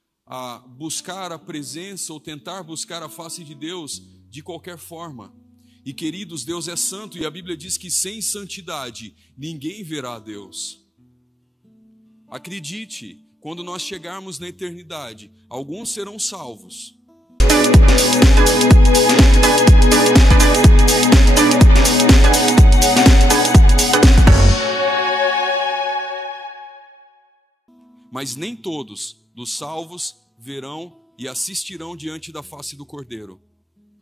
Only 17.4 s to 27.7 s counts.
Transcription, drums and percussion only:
17.40 closed hi-hat, cabasa
17.50 open hi-hat, cabasa
17.64 closed hi-hat, cabasa
17.74 kick, closed hi-hat, cabasa
17.88 snare, closed hi-hat, cabasa
17.98 open hi-hat, cabasa
18.13 closed hi-hat, cabasa
18.22 kick, snare, closed hi-hat, cabasa
18.37 closed hi-hat, cabasa
18.46 open hi-hat, cabasa
18.61 closed hi-hat, cabasa
18.71 kick, closed hi-hat, cabasa
18.85 closed hi-hat, cabasa
18.95 open hi-hat, cabasa
19.09 snare, closed hi-hat, cabasa
19.19 kick, snare, closed hi-hat, cabasa
19.34 closed hi-hat, cabasa
19.43 open hi-hat, cabasa
19.58 closed hi-hat, cabasa
19.67 kick, closed hi-hat, cabasa
19.82 closed hi-hat, cabasa
19.92 open hi-hat, cabasa
20.06 closed hi-hat, cabasa
20.15 kick, snare, closed hi-hat, cabasa
20.30 kick, closed hi-hat, cabasa
20.40 open hi-hat, cabasa
20.55 closed hi-hat, cabasa
20.64 kick, closed hi-hat, cabasa
20.79 closed hi-hat, cabasa
20.88 open hi-hat, cabasa
21.03 closed hi-hat, cabasa
21.12 kick, snare, closed hi-hat, cabasa
21.27 closed hi-hat, cabasa
21.37 open hi-hat, cabasa
21.51 closed hi-hat, cabasa
21.61 kick, closed hi-hat, cabasa
21.75 snare, closed hi-hat, cabasa
21.85 open hi-hat, cabasa
22.00 closed hi-hat, cabasa
22.09 kick, snare, closed hi-hat, cabasa
22.24 closed hi-hat, cabasa
22.34 open hi-hat, cabasa
22.48 closed hi-hat, cabasa
22.58 kick, closed hi-hat, cabasa
22.72 closed hi-hat, cabasa
22.82 open hi-hat, cabasa
22.96 snare, closed hi-hat, cabasa
23.06 kick, snare, closed hi-hat, cabasa
23.21 closed hi-hat, cabasa
23.30 open hi-hat, cabasa
23.45 closed hi-hat, cabasa
23.55 kick, closed hi-hat, cabasa
23.69 closed hi-hat, cabasa
23.79 open hi-hat, cabasa
23.93 closed hi-hat, cabasa
24.03 kick, snare, closed hi-hat, cabasa
24.18 kick, closed hi-hat, cabasa
24.27 kick, crash

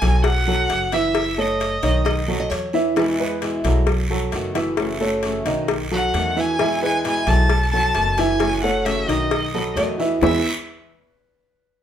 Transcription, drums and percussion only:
0.02 cowbell, short guiro
0.24 cowbell, long guiro
0.70 cowbell, short guiro
0.92 cowbell, short guiro
1.15 cowbell, long guiro
1.60 cowbell, short guiro
1.83 cowbell, short guiro
2.06 cowbell, long guiro
2.51 cowbell, short guiro
2.73 short guiro
2.96 cowbell, long guiro
3.42 cowbell, short guiro
3.64 cowbell, short guiro
3.87 cowbell, long guiro
4.32 cowbell, short guiro
4.55 cowbell, short guiro
4.77 cowbell, long guiro
5.23 cowbell, short guiro
5.46 cowbell, short guiro
5.68 cowbell, long guiro
6.14 cowbell, short guiro
6.37 short guiro
6.59 cowbell, long guiro
7.05 cowbell, short guiro
7.27 cowbell, short guiro
7.50 cowbell, long guiro
7.94 cowbell, short guiro
8.17 cowbell, short guiro
8.40 cowbell, long guiro
8.86 cowbell, short guiro
9.09 cowbell, short guiro
9.31 cowbell, long guiro
9.77 cowbell, short guiro
10.00 short guiro
10.21 low bongo, long guiro

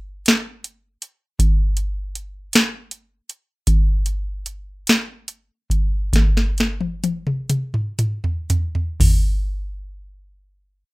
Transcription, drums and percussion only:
0.26 snare, closed hi-hat
0.64 closed hi-hat
1.02 closed hi-hat
1.39 kick, closed hi-hat
1.77 closed hi-hat
2.15 closed hi-hat
2.53 snare, closed hi-hat
2.91 closed hi-hat
3.30 closed hi-hat
3.67 kick, closed hi-hat
4.06 closed hi-hat
4.46 closed hi-hat
4.87 snare, closed hi-hat
5.28 closed hi-hat
5.70 kick, closed hi-hat
6.13 kick, snare, closed hi-hat
6.37 snare
6.58 snare, closed hi-hat
6.81 high tom
7.04 closed hi-hat, high tom
7.27 mid tom
7.50 closed hi-hat, mid tom
7.74 mid tom
7.99 closed hi-hat, mid tom
8.24 floor tom
8.50 closed hi-hat, floor tom
8.75 floor tom
9.00 kick, floor tom, open hi-hat

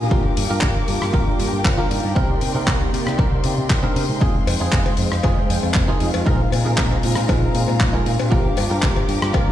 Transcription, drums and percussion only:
0.11 kick
0.37 open hi-hat
0.61 kick, clap
0.88 open hi-hat
1.02 cross-stick
1.14 kick
1.40 open hi-hat
1.65 kick, clap
1.91 open hi-hat
2.16 kick
2.41 open hi-hat
2.67 kick, clap
2.94 open hi-hat
3.07 cross-stick
3.19 kick
3.44 open hi-hat
3.70 kick, clap
3.96 open hi-hat
4.21 kick
4.47 open hi-hat, cowbell
4.72 kick, clap
4.86 cowbell
4.97 open hi-hat
5.12 cross-stick
5.23 kick, cowbell
5.50 open hi-hat
5.63 cowbell
5.74 kick, clap
6.00 open hi-hat
6.14 cowbell
6.26 kick
6.52 open hi-hat, cowbell
6.78 kick, clap
6.91 cowbell
7.03 open hi-hat
7.15 cross-stick
7.29 kick, cowbell
7.55 open hi-hat
7.68 cowbell
7.80 kick, clap
8.06 open hi-hat
8.20 cowbell
8.32 kick
8.57 open hi-hat, cowbell
8.82 kick, clap
8.96 cowbell
9.09 open hi-hat
9.22 cross-stick
9.34 kick, cowbell

